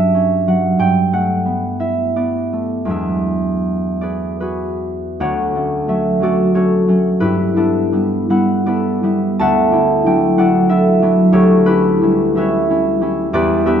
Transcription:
0.00 0.78 G2 medium
0.00 0.47 F#3 soft
0.00 0.13 C#4 soft
0.00 2.88 D4 soft
0.00 2.00 D5 medium
0.00 0.93 E5 medium
0.00 0.47 F#5 medium
0.00 0.27 G5 medium
0.00 2.72 A5 medium
0.15 0.82 C#4 soft
0.47 0.83 F#3 soft
0.47 0.83 F#5 medium
0.79 2.93 G2 medium
0.79 2.93 G5 medium
1.13 2.52 A3 soft
1.13 2.31 F#5 medium
1.45 2.15 B3 soft
1.80 5.22 E4 soft
1.80 2.89 E5 medium
2.16 5.23 B3 soft
2.16 4.00 D5 medium
2.53 2.93 A3 soft
2.85 5.20 E2 soft
2.85 5.87 F#3 soft
2.85 5.21 G#3 soft
2.89 6.79 D4 soft
2.89 5.23 E5 medium
4.01 4.41 G#4 soft
4.01 4.39 B4 soft
4.01 5.20 D5 medium
4.40 6.22 F#4 soft
4.40 5.24 G#4 soft
4.40 5.23 B4 medium
5.20 7.25 D2 medium
5.20 6.53 C#5 medium
5.20 6.21 D5 medium
5.20 7.25 F#5 medium
5.56 5.88 A3 soft
5.56 5.88 C#4 soft
5.88 6.20 F#3 soft
5.88 6.20 A3 soft
5.88 6.21 C#4 soft
5.88 6.45 E5 medium
6.20 6.87 F#3 soft
6.20 6.54 A3 soft
6.20 6.54 C#4 soft
6.20 6.55 F#4 medium
6.20 6.55 A4 soft
6.20 8.65 D5 medium
6.55 6.87 A3 soft
6.55 6.87 C#4 soft
6.55 7.25 F#4 soft
6.55 7.55 A4 soft
6.55 7.24 C#5 medium
6.88 7.24 F#3 soft
6.88 10.78 A3 soft
6.88 7.25 C#4 soft
7.20 9.42 G2 medium
7.20 7.56 E4 medium
7.20 9.42 G4 medium
7.20 8.66 B4 medium
7.56 7.91 B3 soft
7.56 9.71 D4 medium
7.56 7.92 E4 soft
7.56 8.66 A4 medium
7.92 8.28 G3 soft
7.92 8.29 B3 soft
7.92 8.29 E4 soft
8.29 9.02 G3 soft
8.29 8.65 B3 soft
8.29 8.66 E4 soft
8.29 9.39 F#5 medium
8.66 9.03 B3 soft
8.66 9.03 E4 soft
8.66 10.38 A4 soft
8.66 9.43 B4 medium
8.66 10.38 D5 medium
9.03 9.42 G3 soft
9.03 9.42 B3 soft
9.03 9.72 E4 soft
9.39 11.31 D2 medium
9.39 10.68 E5 medium
9.39 10.37 F#5 medium
9.39 13.29 A5 loud
9.72 10.06 D4 soft
9.72 10.06 E4 soft
10.06 10.37 F#3 soft
10.06 10.37 D4 soft
10.06 10.37 E4 soft
10.06 10.60 G5 medium
10.38 11.01 F#3 soft
10.38 10.69 D4 soft
10.38 10.69 E4 soft
10.38 10.70 A4 medium
10.38 11.37 D5 medium
10.38 11.36 F#5 medium
10.69 11.01 D4 soft
10.69 11.02 E4 soft
10.69 11.33 A4 medium
10.69 12.35 E5 medium
11.02 11.37 F#3 soft
11.02 11.37 D4 soft
11.02 11.66 E4 medium
11.32 13.34 D2 medium
11.32 11.66 G4 medium
11.32 13.35 A4 medium
11.32 12.37 C#5 loud
11.66 12.01 C#4 medium
11.66 12.02 E4 medium
11.66 13.33 G4 medium
11.66 12.37 B4 medium
12.01 12.36 G3 soft
12.01 12.36 C#4 soft
12.01 12.35 E4 soft
12.35 13.00 G3 soft
12.35 12.69 C#4 soft
12.35 12.69 E4 soft
12.35 13.33 B4 medium
12.35 13.65 E5 medium
12.41 13.35 C#5 medium
12.70 13.00 C#4 soft
12.70 13.01 E4 soft
13.01 13.80 G3 medium
13.01 13.35 C#4 soft
13.01 13.80 E4 soft
13.33 13.80 E2 medium
13.33 13.66 G4 medium
13.33 13.66 B4 medium
13.33 13.80 D5 loud
13.66 13.80 B3 soft
13.66 13.80 D4 medium
13.66 13.80 G4 medium
13.66 13.80 B4 medium
13.66 13.80 E5 medium

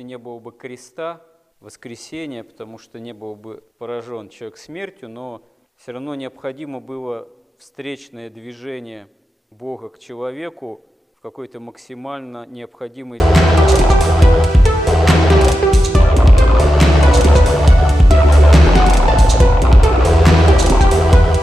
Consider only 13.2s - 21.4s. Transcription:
13.20 13.77 E2 loud
13.20 15.91 E4 medium
13.20 15.91 G4 medium
13.20 15.91 B4 medium
13.36 snare loud
13.36 clap medium
13.36 closed hi-hat medium
13.57 13.80 G4 medium
13.57 closed hi-hat medium
13.68 closed hi-hat medium
13.68 shaker medium
13.72 closed hi-hat medium
13.76 closed hi-hat medium
13.79 13.99 E1 loud
13.79 closed hi-hat medium
13.90 14.12 G4 loud
13.90 kick medium
13.90 shaker soft
14.01 14.42 E2 loud
14.01 open hi-hat medium
14.22 14.52 B4 loud
14.22 kick loud
14.22 closed hi-hat medium
14.44 closed hi-hat medium
14.55 kick loud
14.65 14.87 A4 loud
14.65 closed hi-hat medium
14.87 15.50 E2 loud
14.87 open hi-hat medium
15.09 snare loud
15.09 clap loud
15.09 closed hi-hat medium
15.30 15.52 G4 medium
15.30 snare medium
15.30 closed hi-hat medium
15.41 closed hi-hat medium
15.45 closed hi-hat medium
15.48 closed hi-hat medium
15.52 closed hi-hat medium
15.63 15.85 G4 medium
15.73 kick medium
15.73 open hi-hat medium
15.73 shaker medium
15.84 shaker medium
15.95 16.15 D2 loud
15.95 19.37 D4 medium
15.95 19.37 F#4 medium
15.95 19.37 A4 medium
15.95 16.24 D5 loud
15.95 kick loud
15.95 closed hi-hat medium
16.17 16.58 A1 loud
16.17 closed hi-hat medium
16.27 kick loud
16.38 16.60 C5 loud
16.38 closed hi-hat medium
16.60 17.23 D2 loud
16.60 open hi-hat medium
16.81 snare loud
16.81 clap loud
16.81 closed hi-hat medium
17.03 17.25 B4 medium
17.03 closed hi-hat soft
17.14 closed hi-hat medium
17.14 shaker medium
17.17 closed hi-hat medium
17.21 17.44 D2 loud
17.21 closed hi-hat medium
17.24 closed hi-hat medium
17.35 17.57 B4 loud
17.35 kick medium
17.35 shaker medium
17.46 17.87 D2 loud
17.46 open hi-hat medium
17.68 17.97 F#5 loud
17.68 kick loud
17.68 closed hi-hat medium
17.89 closed hi-hat soft
18.00 kick loud
18.11 18.52 D2 loud
18.11 18.33 E5 loud
18.11 closed hi-hat medium
18.32 open hi-hat medium
18.54 18.63 D2 loud
18.54 snare loud
18.54 clap medium
18.54 closed hi-hat medium
18.65 19.06 F#1 loud
18.75 18.98 F#5 medium
18.75 snare medium
18.75 closed hi-hat medium
18.86 closed hi-hat medium
18.90 closed hi-hat medium
18.93 closed hi-hat medium
18.97 closed hi-hat medium
19.08 19.38 A1 loud
19.08 19.30 A5 loud
19.19 kick medium
19.19 open hi-hat medium
19.19 shaker medium
19.30 shaker medium
19.40 19.60 E1 loud
19.40 21.43 E4 medium
19.40 21.43 G4 medium
19.40 19.70 B4 loud
19.40 21.43 B4 medium
19.40 kick loud
19.40 closed hi-hat medium
19.62 20.03 B1 loud
19.62 closed hi-hat medium
19.73 kick loud
19.83 20.05 A4 medium
19.83 closed hi-hat medium
20.05 20.68 E2 loud
20.05 open hi-hat medium
20.27 snare loud
20.27 clap medium
20.27 closed hi-hat medium
20.48 20.70 G4 medium
20.48 closed hi-hat soft
20.59 closed hi-hat medium
20.59 shaker medium
20.62 closed hi-hat medium
20.66 closed hi-hat medium
20.70 20.90 E1 loud
20.70 closed hi-hat medium
20.81 21.03 G4 loud
20.81 kick medium
20.81 shaker medium
20.91 21.33 E2 loud
20.91 open hi-hat medium
21.13 21.42 B4 loud
21.13 kick loud
21.13 closed hi-hat medium
21.34 closed hi-hat medium

